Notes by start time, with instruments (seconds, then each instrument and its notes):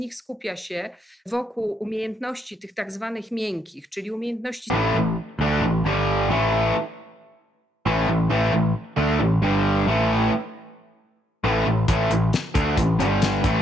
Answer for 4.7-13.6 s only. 4.72 picked electric bass A1, overdriven electric guitar A2 E3 A3
4.94 picked electric bass A1, overdriven electric guitar A2 E3
5.39 picked electric bass D2, overdriven electric guitar D3 A3 D4
5.61 picked electric bass A1, overdriven electric guitar A2 E3
5.84 picked electric bass G1, overdriven electric guitar G2 D3 G3
6.29 picked electric bass A1, overdriven electric guitar A2 E3 A3
7.86 picked electric bass A1, overdriven electric guitar A2 E3 A3
8.08 picked electric bass A1, overdriven electric guitar A2 E3
8.30 picked electric bass A1, overdriven electric guitar A2 E3 A3
8.53 picked electric bass A1, overdriven electric guitar A2 E3
8.97 picked electric bass D2, overdriven electric guitar D3 A3 D4
9.20 picked electric bass A1, overdriven electric guitar A2 E3
9.42 picked electric bass G1, overdriven electric guitar G2 D3 G3
9.87 picked electric bass A1, overdriven electric guitar A2 E3 A3
11.44 picked electric bass A1, overdriven electric guitar A2 E3 A3
11.65 picked electric bass A1, overdriven electric guitar A2 E3
11.88 picked electric bass A1, overdriven electric guitar A2 E3 A3, kick, closed hi-hat
12.10 picked electric bass A1, overdriven electric guitar A2 E3, closed hi-hat
12.33 snare, closed hi-hat
12.55 picked electric bass D2, overdriven electric guitar D3 A3 D4, kick, closed hi-hat
12.77 picked electric bass A1, overdriven electric guitar A2 E3, kick, closed hi-hat
12.99 picked electric bass G1, overdriven electric guitar G2 D3 G3, closed hi-hat
13.22 snare, closed hi-hat
13.43 picked electric bass A1, overdriven electric guitar A2 E3 A3, kick, closed hi-hat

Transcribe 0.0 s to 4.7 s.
nich skupia się wokół umiejętności tych tak zwanych miękkich, czyli umiejętności